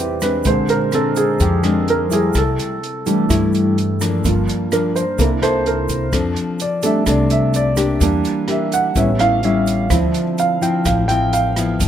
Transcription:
Already playing: upright bass E2, grand piano C3 G3 E4 C5 D5, nylon-string guitar E3 C4 G4 B4
0.00 grand piano G4
0.21 nylon-string guitar G#3 C4 D4, grand piano B4, cross-stick, closed hi-hat, shaker
0.44 upright bass A#1, nylon-string guitar A#2, grand piano D3 G#3 C4 C5, kick, closed hi-hat, shaker
0.68 grand piano A#4, closed hi-hat, shaker
0.92 nylon-string guitar G#3 C4 D4, grand piano A4, cross-stick, closed hi-hat, shaker
1.16 grand piano G#4, closed hi-hat, shaker
1.40 upright bass F2, nylon-string guitar F3, grand piano G4, kick, closed hi-hat, shaker
1.63 nylon-string guitar G#3 C4 D4, cross-stick, closed hi-hat, shaker
1.88 grand piano A#4, closed hi-hat
2.10 nylon-string guitar G3 A3 E4, grand piano G#4, closed hi-hat, shaker
2.33 upright bass C2, nylon-string guitar C3, kick, cross-stick, closed hi-hat, shaker
2.38 grand piano A4
2.59 closed hi-hat, shaker
2.83 closed hi-hat
3.06 grand piano E3 A3 D4, nylon-string guitar G3 A3 E4, closed hi-hat, shaker
3.29 nylon-string guitar G2 G3 A3 E4, upright bass G2, kick, cross-stick, closed hi-hat, shaker
3.53 closed hi-hat, shaker
3.78 closed hi-hat
4.01 nylon-string guitar F3 A#3 D4, cross-stick, closed hi-hat, shaker
4.25 upright bass G1, nylon-string guitar G2, grand piano A#3 F4, kick, closed hi-hat, shaker
4.48 closed hi-hat, shaker
4.72 nylon-string guitar F3 A#3 D4, grand piano A#4, cross-stick, closed hi-hat, shaker
4.96 grand piano C5, closed hi-hat, shaker
5.18 upright bass C2, nylon-string guitar C3 A#3 E4 A4, grand piano A#3 D4 E4 A#4, kick, closed hi-hat, shaker
5.42 nylon-string guitar A#3 E4 A4, grand piano C5, cross-stick, closed hi-hat, shaker
5.66 grand piano A#4, closed hi-hat
5.89 kick, closed hi-hat, shaker
6.12 upright bass F2, nylon-string guitar F3 C4 D4 A4, kick, cross-stick, closed hi-hat, shaker
6.36 closed hi-hat, shaker
6.59 grand piano D5, closed hi-hat, shaker
6.82 grand piano G3 A3 D4 E5, nylon-string guitar C4 D4 A4, closed hi-hat, shaker
7.06 upright bass C2, nylon-string guitar C3 C4 D4 A4, grand piano D5, kick, cross-stick, closed hi-hat, shaker
7.30 grand piano E5, closed hi-hat, shaker
7.54 grand piano D5, closed hi-hat, shaker
7.76 nylon-string guitar A#3 D4 G4, cross-stick, closed hi-hat, shaker
8.00 upright bass E2, nylon-string guitar E3, grand piano G3 A#3 D4, kick, closed hi-hat, shaker
8.25 closed hi-hat, shaker
8.48 nylon-string guitar A#3 D4 G4, grand piano E5, cross-stick, closed hi-hat
8.72 grand piano F#5, closed hi-hat, shaker
8.95 upright bass A1, nylon-string guitar A2 G3 C#4 E4, grand piano G3 B3 C#4 E5, kick, closed hi-hat, shaker
9.19 nylon-string guitar G3 C#4 E4, grand piano F5, cross-stick, closed hi-hat, shaker
9.43 nylon-string guitar G3 C#4 E4, grand piano E5, closed hi-hat
9.67 closed hi-hat, shaker
9.90 upright bass D2, nylon-string guitar D3 F3 C4 E4, grand piano F3 C4 E4, kick, cross-stick, closed hi-hat, shaker
10.14 closed hi-hat, shaker
10.38 grand piano F5, closed hi-hat, shaker
10.61 nylon-string guitar F3 C4 E4, grand piano G5, closed hi-hat, shaker
10.85 upright bass A1, nylon-string guitar A2, grand piano F5, kick, cross-stick, closed hi-hat, shaker
11.08 nylon-string guitar F3 C4 E4, grand piano G5, closed hi-hat, shaker
11.33 grand piano F5, closed hi-hat, shaker
11.56 nylon-string guitar F3 B3 E4, cross-stick, closed hi-hat, shaker
11.79 upright bass G1, nylon-string guitar G2, kick, closed hi-hat, shaker

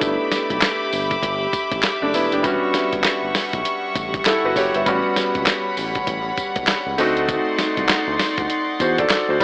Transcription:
Already playing: grand piano A3 B3 D4 E4, string section G4 E5 B5 D6
0.01 analog synth bass G1, kick, closed hi-hat, tambourine
0.32 snare, closed hi-hat, tambourine
0.50 analog synth bass B1, kick, closed hi-hat
0.62 snare, clap, closed hi-hat, tambourine
0.93 analog synth bass G1, open hi-hat, tambourine
1.11 kick, closed hi-hat
1.23 analog synth bass G1, kick, closed hi-hat
1.53 kick, closed hi-hat, tambourine
1.71 analog synth bass A1, kick, closed hi-hat
1.83 snare, clap, closed hi-hat, tambourine
2.02 analog synth bass F#1, grand piano A3 D4
2.14 analog synth bass E1, grand piano B3 E4, open hi-hat, tambourine
2.32 analog synth bass F#1, grand piano D4 G4, closed hi-hat
2.43 analog synth bass E1, grand piano G3 B3 C#4 F#4, string section G3 F#5 C#6, kick, closed hi-hat, tambourine
2.74 snare, closed hi-hat, tambourine
2.93 analog synth bass G1, kick, closed hi-hat
3.04 snare, clap, closed hi-hat, tambourine
3.23 analog synth bass G1
3.35 snare, open hi-hat, tambourine
3.53 analog synth bass B1, kick, closed hi-hat
3.65 closed hi-hat
3.95 analog synth bass A1, kick, closed hi-hat, tambourine
4.14 kick, closed hi-hat
4.25 grand piano E4 A4, snare, clap, closed hi-hat, tambourine
4.44 analog synth bass G1, grand piano F#4 B4
4.56 analog synth bass F#1, grand piano G4 C#5, kick, open hi-hat, tambourine
4.74 analog synth bass G1, grand piano B4 E5, closed hi-hat
4.86 analog synth bass A1, grand piano G3 B3 C#4 F#4, string section C#5 B5, kick, closed hi-hat, tambourine
5.16 snare, closed hi-hat, tambourine
5.35 analog synth bass C#2, kick, closed hi-hat
5.46 snare, clap, closed hi-hat, tambourine
5.77 analog synth bass A1, open hi-hat, tambourine
5.95 kick, closed hi-hat
6.07 analog synth bass A1, kick, closed hi-hat
6.37 kick, closed hi-hat, tambourine
6.56 analog synth bass B1, kick, closed hi-hat
6.67 analog synth bass C#2, snare, clap, closed hi-hat, tambourine
6.87 analog synth bass C#2
6.98 analog synth bass D2, grand piano A3 C4 D#4 F#4, string section D#4 D5 C6, open hi-hat, tambourine
7.17 closed hi-hat
7.29 kick, closed hi-hat, tambourine
7.59 snare, closed hi-hat, tambourine
7.77 analog synth bass C2, kick, closed hi-hat
7.89 snare, clap, closed hi-hat, tambourine
8.08 analog synth bass D2
8.19 snare, open hi-hat, tambourine
8.38 analog synth bass D2, kick, closed hi-hat
8.50 closed hi-hat
8.80 analog synth bass E2, grand piano F#4 C5, kick, closed hi-hat, tambourine
8.98 grand piano A4 D5, kick, closed hi-hat
9.10 snare, clap, closed hi-hat, tambourine
9.29 analog synth bass D2, grand piano F#4 C5
9.40 grand piano G3

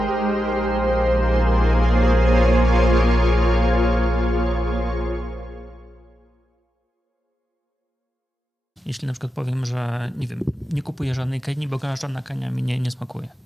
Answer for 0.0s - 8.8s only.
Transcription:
Already playing: ambient pad G#3 D#4 G4 A#4 C5
0.12 sub bass A#1, ambient pad A#3
0.27 ambient pad G#4
0.32 ambient pad F4
1.13 ambient pad C#5

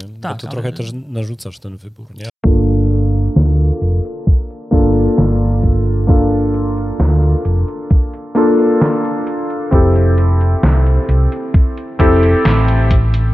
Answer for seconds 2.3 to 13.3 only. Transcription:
2.44 fingered electric bass G1, electric grand piano A#3 D4 F4 A4, kick
2.68 closed hi-hat
2.91 closed hi-hat
3.14 closed hi-hat
3.36 fingered electric bass D2, snare, closed hi-hat
3.59 closed hi-hat
3.81 fingered electric bass F1, closed hi-hat
4.05 closed hi-hat
4.27 kick, closed hi-hat
4.50 closed hi-hat
4.71 fingered electric bass G1, electric grand piano A#3 D4 F4 A4, kick, closed hi-hat
4.96 closed hi-hat
5.18 fingered electric bass G1, snare, closed hi-hat
5.41 closed hi-hat
5.63 kick, closed hi-hat
5.87 closed hi-hat
6.07 electric grand piano A#3 D4 F4 A4, kick, closed hi-hat
6.32 closed hi-hat
6.54 closed hi-hat
6.77 closed hi-hat
7.00 fingered electric bass D2, snare, closed hi-hat
7.23 closed hi-hat
7.45 fingered electric bass F1, closed hi-hat
7.68 closed hi-hat
7.90 kick, closed hi-hat
8.13 closed hi-hat
8.35 electric grand piano A#3 D4 F4 A4, closed hi-hat
8.59 closed hi-hat
8.81 snare, closed hi-hat
9.05 closed hi-hat
9.27 closed hi-hat
9.50 closed hi-hat
9.71 fingered electric bass F1, electric grand piano C4 E4 G4 A4, kick, closed hi-hat
9.96 closed hi-hat
10.18 closed hi-hat
10.41 closed hi-hat
10.63 fingered electric bass C2, snare, closed hi-hat
10.87 closed hi-hat
11.09 fingered electric bass C2, closed hi-hat
11.32 closed hi-hat
11.54 kick, closed hi-hat
11.78 closed hi-hat
11.99 fingered electric bass F1, electric grand piano C4 E4 G4 A4, kick, closed hi-hat
12.23 closed hi-hat
12.45 fingered electric bass A1, snare, closed hi-hat
12.68 closed hi-hat
12.91 kick, closed hi-hat
13.14 closed hi-hat

